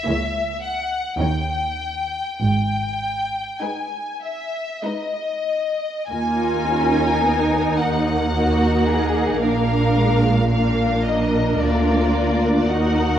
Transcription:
Already playing: violin section E5
0.07 double bass section C#2, cello section C#2, viola section A#3 E4, violin section G#4 C#5
0.63 violin section F#5
1.19 double bass section D#2, cello section D#2, viola section A#3 D#4, violin section D#4 C#5 G5
2.40 double bass section G#1, cello section G#2, violin section G5
3.61 viola section G#3 D#4, violin section D#4 B4 G#5
4.22 violin section E5
4.83 viola section G#3 D#4, violin section D#4 B4 D#5
6.09 double bass section D#2, cello section D#2, viola section A#3 F4, violin section D#4 A#4 G#5
6.68 viola section C#4
7.23 viola section B3 D#4
7.76 viola section A#3, violin section F#5
8.32 viola section D#4, violin section F#4 A#4
8.87 violin section G#4
9.40 double bass section A#1, cello section A#2, viola section A#3 D4, violin section A#4 F5
9.96 viola section G#3
10.50 viola section A#3 D4, violin section A#4 F5
11.04 violin section D#5
11.60 double bass section D2, cello section D2, violin section F4 D5
12.69 cello section D#2, double bass section D#2, viola section D#4, violin section F#4 A#4 F#5

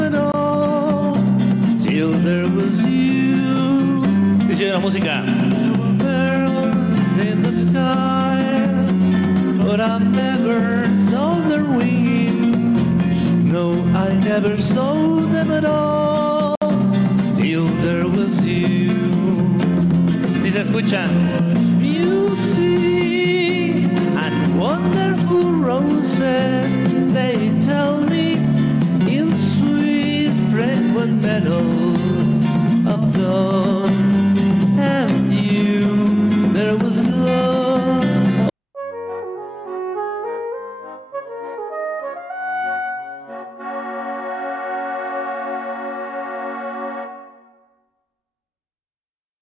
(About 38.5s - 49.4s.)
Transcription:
38.75 accordion F#2, flugelhorn C#5
38.92 flugelhorn A#4
39.05 accordion A#3 C#4 F#4
39.23 flugelhorn F#4
39.34 accordion C#3, flugelhorn G#4
39.64 accordion A#3 C#4 F#4, flugelhorn F#4
39.93 accordion G#2, flugelhorn G#4
40.23 accordion G#3 C4 D#4, flugelhorn A#4
40.52 accordion G#2, flugelhorn C5
40.82 accordion G#3 C4 D#4
41.11 accordion C#3, flugelhorn C#5
41.28 flugelhorn A#4
41.41 accordion G#3 C#4 F4
41.58 flugelhorn G#4
41.70 accordion G#2, flugelhorn D#5
41.99 accordion G#3 C#4 F4, flugelhorn C#5
42.15 flugelhorn F5
42.30 accordion F#2, flugelhorn F#5
42.62 accordion A#3 C#4 F#4
42.94 accordion C#3
43.27 accordion A#3 C#4 F#4
43.58 accordion A#3 C#4 F#4, flugelhorn F#5

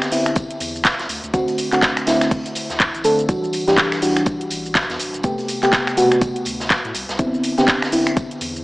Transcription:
0.01 finger snap, snare, shaker
0.11 fm electric piano D3 B3 C4 E4, open hi-hat, shaker
0.26 finger snap, closed hi-hat, shaker
0.36 kick, closed hi-hat, tambourine, shaker
0.51 closed hi-hat
0.60 sub bass E2, open hi-hat, tambourine, shaker
0.76 shaker
0.85 sub bass G1, kick, snare, clap, closed hi-hat, tambourine, shaker
0.99 sub bass G1, snare, closed hi-hat
1.09 sub bass D2, open hi-hat, tambourine, shaker
1.24 sub bass D2, closed hi-hat, shaker
1.34 sub bass D2, fm electric piano D3 A3 C4 F#4, kick, closed hi-hat, tambourine, shaker
1.48 closed hi-hat, shaker
1.58 open hi-hat, tambourine, shaker
1.72 fm electric piano D3 A3 C4 F#4, clap, closed hi-hat, shaker
1.82 kick, snare, clap, closed hi-hat, tambourine, shaker
1.97 finger snap, closed hi-hat, shaker
2.07 fm electric piano D3 A3 C4 E4, snare, open hi-hat, tambourine, shaker
2.21 finger snap, snare, closed hi-hat, shaker
2.31 kick, closed hi-hat, open hi-hat, shaker
2.46 closed hi-hat, shaker
2.55 open hi-hat, tambourine, shaker
2.70 sub bass D2, snare, closed hi-hat, shaker
2.80 kick, clap, closed hi-hat, tambourine, shaker
2.95 sub bass A1, closed hi-hat, shaker
3.04 fm electric piano D3 A3 C4 A4, open hi-hat, tambourine, shaker
3.19 closed hi-hat, shaker
3.29 sub bass E1, fm electric piano E3 G3 D4 F#4, kick, closed hi-hat, tambourine, shaker
3.44 shaker
3.53 open hi-hat, tambourine, shaker
3.68 fm electric piano E3 G3 D4 G4, snare, closed hi-hat, shaker
3.77 kick, snare, clap, closed hi-hat, tambourine, shaker
3.92 finger snap, snare, shaker
4.02 fm electric piano E3 G3 D4 F#4, open hi-hat, shaker
4.16 finger snap, closed hi-hat, shaker
4.26 kick, closed hi-hat, tambourine, shaker
4.41 closed hi-hat
4.50 sub bass A1, open hi-hat, tambourine, shaker
4.66 shaker
4.75 sub bass B1, kick, snare, clap, closed hi-hat, tambourine, shaker
4.90 sub bass E2, snare, closed hi-hat
5.00 sub bass D1, open hi-hat, tambourine, shaker
5.14 sub bass E1, closed hi-hat, shaker
5.23 sub bass A1, fm electric piano C3 A3 B3 G4, kick, closed hi-hat, tambourine, shaker
5.38 closed hi-hat, shaker
5.48 open hi-hat, tambourine, shaker
5.63 fm electric piano C3 A3 B3 G4, clap, closed hi-hat, shaker
5.73 kick, snare, clap, closed hi-hat, tambourine, shaker
5.87 finger snap, closed hi-hat, shaker
5.97 fm electric piano C3 A3 B3 F#4, open hi-hat, tambourine, shaker
6.12 finger snap, closed hi-hat, shaker
6.21 kick, closed hi-hat, tambourine, shaker
6.36 closed hi-hat
6.45 sub bass D2, open hi-hat, tambourine, shaker
6.60 snare, shaker
6.70 sub bass E1, kick, snare, clap, closed hi-hat, tambourine, shaker
6.85 sub bass A2, closed hi-hat
6.95 sub bass C2, open hi-hat, tambourine, shaker
7.09 sub bass C2, snare, closed hi-hat, shaker
7.19 sub bass C2, fm electric piano D3 B3 C4 E4, kick, closed hi-hat, tambourine, shaker
7.34 shaker
7.44 open hi-hat, tambourine, shaker
7.58 fm electric piano D3 B3 C4 G4, snare, closed hi-hat, shaker
7.68 kick, snare, clap, closed hi-hat, tambourine, shaker
7.82 finger snap, snare, shaker
7.92 fm electric piano D3 B3 C4 E4, open hi-hat, shaker
8.07 finger snap, closed hi-hat, shaker
8.17 kick, closed hi-hat, tambourine, shaker
8.31 closed hi-hat
8.41 sub bass E2, open hi-hat, tambourine, shaker
8.56 shaker

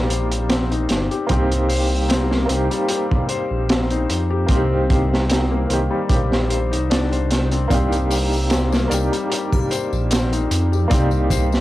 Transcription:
Already playing: detuned saw bass A#1, felt piano G3 A#3 C4 G4 C5, upright piano A#3 D#4 G4 D5
0.09 felt piano C5, closed hi-hat
0.32 closed hi-hat
0.49 felt piano C4, snare, closed hi-hat
0.71 felt piano D#4, closed hi-hat
0.89 detuned saw bass G1, snare, closed hi-hat
1.11 felt piano G4, closed hi-hat
1.27 detuned saw bass C2, upright piano A#3 C4, felt piano C4, kick, closed hi-hat
1.31 upright piano D#4 G4
1.52 closed hi-hat
1.69 felt piano C5, open hi-hat
2.09 felt piano C4, snare, closed hi-hat
2.31 felt piano A#3, snare
2.46 detuned saw bass C2, upright piano A#3 C4, closed hi-hat
2.50 upright piano D#4 G4
2.71 felt piano G3, closed hi-hat
2.88 felt piano G4, closed hi-hat
3.11 kick
3.29 felt piano C5, closed hi-hat
3.51 detuned saw bass A#1
3.69 felt piano C4, snare, closed hi-hat
3.90 felt piano D#4, closed hi-hat
4.10 detuned saw bass F2, closed hi-hat
4.30 felt piano G4
4.46 detuned saw bass C2, upright piano A#3 C4, felt piano C4, kick, closed hi-hat
4.51 upright piano D#4 G4
4.90 felt piano C5, kick, closed hi-hat
5.14 snare
5.29 felt piano C4, snare, closed hi-hat
5.51 felt piano A#3
5.67 detuned saw bass C2, upright piano A#3 C4, closed hi-hat
5.71 upright piano D#3 G4
5.91 felt piano G3
6.09 detuned saw bass A#1, felt piano G4, kick, closed hi-hat
6.32 snare
6.49 felt piano C5, closed hi-hat
6.71 detuned saw bass C2, felt piano D#4, closed hi-hat
6.90 felt piano D4, snare, closed hi-hat
7.12 felt piano C5, closed hi-hat
7.31 snare, closed hi-hat
7.51 felt piano C4, closed hi-hat
7.68 detuned saw bass C2, upright piano A#3 D4, felt piano C4, kick, closed hi-hat, tambourine
7.72 upright piano D#4 G4
7.92 closed hi-hat, tambourine
8.10 felt piano C5, open hi-hat, tambourine
8.33 tambourine
8.50 felt piano C4, snare, closed hi-hat, tambourine
8.72 felt piano A#3, snare, tambourine
8.88 detuned saw bass C2, upright piano A#3 D5, closed hi-hat, tambourine
8.92 upright piano D#4 G4
9.12 felt piano G3, closed hi-hat, tambourine
9.30 felt piano G4, closed hi-hat, tambourine
9.52 kick, triangle
9.70 felt piano C5, closed hi-hat, tambourine
9.93 detuned saw bass A#1, tambourine
10.10 felt piano C4, snare, closed hi-hat, tambourine
10.32 felt piano D#4, closed hi-hat, tambourine
10.51 detuned saw bass F2, closed hi-hat, tambourine
10.72 felt piano G4, tambourine
10.88 detuned saw bass C2, upright piano A#3 D5, felt piano C4, kick, closed hi-hat, tambourine
10.92 upright piano D#4 G4
11.11 tambourine
11.30 felt piano C5, kick, closed hi-hat, tambourine
11.52 snare, tambourine

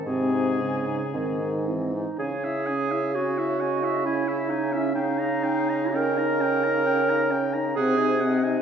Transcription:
0.06 bassoon G#2, french horn C3, clarinet C4, oboe G#4, flute G#5
0.34 clarinet D#4
0.61 french horn C#3, clarinet C4
0.88 clarinet D#4
1.14 bassoon G#2, french horn D#3, clarinet C4
1.41 clarinet D#4
1.67 french horn E3, clarinet C4
1.94 clarinet D#4
2.19 bassoon C#3, french horn C#4, clarinet G#4, oboe G#5
2.44 french horn E4, oboe E5
2.67 french horn C#4, oboe G#5
2.92 french horn E4, oboe E5
3.14 french horn C#4, clarinet F#4, flute C#5, oboe G#5
3.38 french horn E4, oboe E5
3.60 french horn C#4, flute D#5, oboe G#5
3.83 french horn E4, oboe E5
4.05 french horn C#4, clarinet E4, flute E5, oboe G#5
4.28 french horn E4, oboe E5
4.50 french horn C#4, clarinet D#4, oboe G#5
4.72 clarinet C#4, french horn E4, oboe E5
4.95 french horn C#4, clarinet D#4, flute F5, oboe G5
5.18 french horn D#4, oboe A#5
5.43 french horn C#4, oboe G5
5.69 french horn D#4, oboe A#5
5.93 french horn C#4, clarinet A#4, flute D#5, oboe G5
6.18 french horn D#4, oboe A#5
6.41 french horn C#4, oboe G5
6.64 french horn D#4, oboe A#5
6.86 french horn C#4, flute C#5, oboe G5
7.09 french horn D#4, oboe A#5
7.31 french horn C#4, flute A#4, oboe G5
7.54 french horn D#4, oboe A#5
7.76 bassoon C3, french horn C4, clarinet G#4, flute C5, oboe F#5
7.98 french horn D#4, oboe G#5
8.21 french horn C4, flute D#5, oboe F#5
8.44 french horn D#4, oboe G#5

